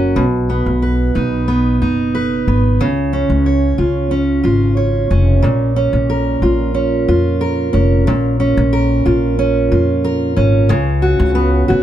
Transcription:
Already playing: F#1 A#3 C#4 F#4 A#4
0.16 B1 B2
0.50 B3
0.66 B1
0.82 B4
1.15 B1 D#4
1.48 B3
1.82 F#1 D#4
2.15 B4
2.47 G#1 B3
2.81 C#2 C#3
3.13 C#4
3.30 C#2
3.46 C#5
3.78 C#2 F4
4.11 C#4
4.44 G#1 F4
4.77 C#5
5.11 F1 C#4
5.42 A#1 A#2
5.76 C#4
5.93 A#1
6.10 A#4
6.42 A#1 F4
6.74 C#4
7.08 F2 F4
7.41 A#4
7.73 F1 C#4
8.07 A#1 A#2
8.40 C#4
8.57 A#1
8.73 A#4
9.06 A#1 F4
9.39 C#4
9.72 F2 F4
10.04 A#4
10.36 G#1 C#4
10.69 C#2 C#3
11.02 F#4
11.20 C#2
11.35 B3
11.68 C#2 F#4

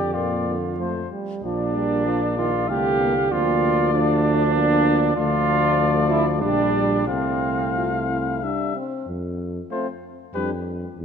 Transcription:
Already playing: F2 D3 G4 D5
0.13 A#2 A#3 F4 D5
0.47 D3
0.78 F3 A3 C5
1.11 G3
1.42 A#1 F3 A#3 D4 D5
1.75 G3
2.06 F3
2.37 D#3 F4
2.68 C2 D3 A3 G4 F5
3.00 A#3
3.31 D2 F3 A#3 F4 D5
3.94 A3 D4
4.54 F3 A#3 D5
5.15 D2 F3 A3 F4 D5
6.10 E4
6.41 A#1 G3 D4 D5
7.08 C2 A3 C4 F5
7.77 F4
8.09 E4
8.43 G3 D4 E5
8.76 C4
9.07 F2
9.71 A3 C4 F4 C5
10.34 F2 G3 D4 G4 B4
10.97 E2

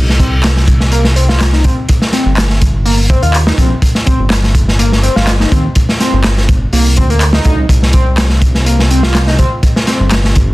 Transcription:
Already playing: C2
0.10 snare
0.19 C4, kick, closed hi-hat
0.44 snare, clap, closed hi-hat
0.57 snare
0.68 kick, closed hi-hat
0.80 snare
0.92 A#3, closed hi-hat
1.05 snare
1.16 C4, closed hi-hat
1.29 F4, snare
1.40 snare, clap, closed hi-hat
1.53 D#4, snare
1.64 C4, kick, closed hi-hat
1.89 kick, closed hi-hat
2.02 snare
2.12 C4, snare, closed hi-hat
2.26 G1
2.37 snare, clap, closed hi-hat
2.50 snare
2.62 kick, closed hi-hat
2.85 A#3, open hi-hat
3.10 C4, kick, closed hi-hat
3.23 D#2 F4, closed hi-hat
3.34 clap, closed hi-hat
3.47 D#4, snare
3.58 A#1 C4, kick, closed hi-hat
3.82 kick, closed hi-hat
3.95 snare
4.06 C4, kick, closed hi-hat
4.19 G1
4.30 snare, clap, closed hi-hat
4.44 snare
4.55 kick, closed hi-hat
4.68 snare
4.79 A#3, closed hi-hat
4.92 snare
5.03 C4, closed hi-hat
5.16 G1 F4, snare
5.27 snare, clap, closed hi-hat
5.40 D#4, snare
5.51 D#2 C4, kick, closed hi-hat
5.75 kick, closed hi-hat
5.89 snare
6.00 C4, snare, closed hi-hat
6.13 G1
6.24 snare, clap, closed hi-hat
6.38 snare
6.49 kick, closed hi-hat
6.73 C2 A#3, open hi-hat
6.97 D2 C4, kick, closed hi-hat
7.10 A#3, closed hi-hat
7.21 clap, closed hi-hat
7.33 D#4, snare
7.44 D2 D#4, kick, closed hi-hat
7.58 C2
7.69 C2, kick, closed hi-hat
7.83 snare
7.93 C4, kick, closed hi-hat
8.18 snare, clap, closed hi-hat
8.30 snare
8.42 kick, closed hi-hat
8.55 snare
8.66 A#3, closed hi-hat
8.79 snare
8.91 C4, closed hi-hat
9.03 F4, snare
9.15 snare, clap, closed hi-hat
9.27 D#4, snare
9.39 C4, kick, closed hi-hat
9.63 kick, closed hi-hat
9.76 snare
9.87 C4, snare, closed hi-hat
10.00 G1
10.11 snare, clap, closed hi-hat
10.24 snare
10.35 kick, closed hi-hat

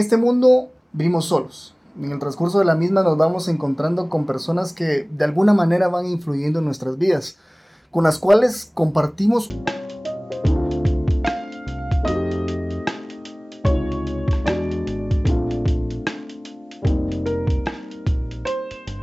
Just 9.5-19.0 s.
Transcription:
Already playing: G3 C4 C#4 F4
9.51 closed hi-hat
9.65 C#5, cross-stick, closed hi-hat
9.90 closed hi-hat
10.05 D#5, closed hi-hat
10.30 C5, closed hi-hat
10.43 D2 A3 C4 D4, kick, closed hi-hat
10.48 E4
10.55 F4
10.71 closed hi-hat
10.85 kick, closed hi-hat
11.08 kick, closed hi-hat
11.25 F5, cross-stick, closed hi-hat
11.52 closed hi-hat
11.66 C2, closed hi-hat
11.91 kick, closed hi-hat
12.03 F2 A3 C4 D#4 D#5
12.08 F#4, closed hi-hat
12.15 G4
12.31 closed hi-hat
12.48 closed hi-hat
12.70 closed hi-hat
12.87 cross-stick, closed hi-hat
13.10 closed hi-hat
13.25 closed hi-hat
13.52 closed hi-hat
13.64 C#2 C3 G#3 D#4 C#5, kick, closed hi-hat
13.69 F4
13.92 closed hi-hat
14.07 closed hi-hat
14.28 kick, closed hi-hat
14.33 cross-stick
14.44 E2 G#3 B3 D4 D5, cross-stick, closed hi-hat
14.49 F#4
14.71 closed hi-hat
14.87 G#1, closed hi-hat
15.11 kick, closed hi-hat
15.24 A#1 A3 C4 D4, kick, closed hi-hat
15.29 F4
15.51 closed hi-hat
15.65 kick, closed hi-hat
15.90 closed hi-hat
16.07 cross-stick, closed hi-hat
16.29 closed hi-hat
16.45 closed hi-hat
16.71 closed hi-hat
16.82 F1 G3 A#3 C4, kick
16.87 D#4, closed hi-hat
17.12 closed hi-hat
17.26 A#4, closed hi-hat
17.47 kick, closed hi-hat
17.66 cross-stick, closed hi-hat
17.91 closed hi-hat
18.06 A#1, kick, closed hi-hat
18.31 closed hi-hat
18.45 C5, closed hi-hat
18.71 muted fingered electric bass stroke, closed hi-hat
18.87 G1, closed hi-hat

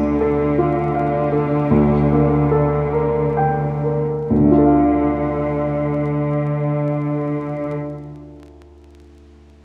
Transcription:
Already playing: D2 D3 A3
0.21 A4
0.58 F4
0.95 F5
1.32 A4
1.71 D2
2.12 A#3
2.51 A4
2.93 A#4
3.37 G5
3.84 A#4
4.29 D2 D3
4.37 D3
4.44 A3
4.51 F4
4.58 A4
4.65 F5

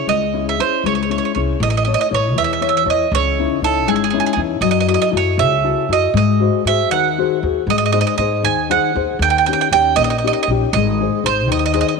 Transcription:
Already playing: C#4 E4 G#4
0.07 C#2 G#3 D#5
0.33 C#4 E4 G#4
0.49 E5
0.59 C#4 E4 G#4 C5
0.84 C#2 G#3 C#5
0.95 C#5
1.03 C#5
1.10 C#4 E4 G#4 C#5
1.18 C#5
1.25 C#5
1.35 C2 C#4 E4 G#4 C#5
1.60 A1 A3 D#5
1.70 D#5
1.77 D#5
1.85 E4 A4 C#5 D#5
1.94 D#5
2.01 D#5
2.11 A1 E4 A4 C#5
2.36 E2 E3 E5
2.44 E5
2.53 E5
2.61 E4 A4 C#5 E5
2.69 E5
2.77 E5
2.86 E2 E4 A4 C#5
2.90 D#5
3.12 C#2 C#3 C#5
3.39 C#4 D#4 E4
3.62 C#2 C#4 D#4 E4 A4
3.86 G#1 G#3 G#4
3.96 G#4
4.04 G#4
4.10 C#4 D#4 E4 G#4
4.20 G#4
4.26 G#4
4.33 E2 G#4
4.38 C#4 D#4 E4
4.61 F#2 F#3 D#5
4.71 D#5
4.80 D#5
4.88 E4 F#4 A4 D#5
4.94 D#5
5.02 D#5
5.11 F#2 E4 F#4 A4
5.17 C#5
5.38 C#2 C#3 E5
5.64 E4 F#4 A4
5.89 F#2 E4 F#4 A4 D#5
6.14 G#2 G#3 D#5
6.40 F#4 G#4 C5
6.65 G#2 F#4 G#4 C5 E5
6.91 D#2 D#3 F#5
7.18 F#4 G#4 C5
7.43 D#2 F#4 G#4 C5
7.67 G#2 G#3 D#5
7.78 D#5
7.86 D#5
7.92 D#4 G#4 C5 D#5
8.01 D#5
8.07 D#5
8.18 G#2 D#4 G#4 C5 D#5
8.43 D#2 D#3 G#5
8.70 D#4 G#4 C5 F#5
8.95 D#2 D#4 G#4 C5
9.19 D#2 D#3 G5
9.30 G5
9.38 G5
9.46 C#4 D#4 G4 G5
9.53 G5
9.61 G5
9.71 D#2 C#4 D#4 G4 G5
9.96 A#1 A#3 D#5
10.04 D#5
10.10 D#5
10.18 D#5
10.23 C#4 D#4 G4 D#5
10.33 D#5
10.43 D#5
10.47 A#1 C#4 D#4 G4
10.73 G#1 G#3 D#5
11.01 D#4 G#4 C5
11.24 G#1 D#4 G#4 C5
11.47 D#2 D#3
11.52 D#5
11.59 D#5
11.66 D#5
11.74 D#4 G#4 C5 D#5
11.81 D#5
11.89 D#5

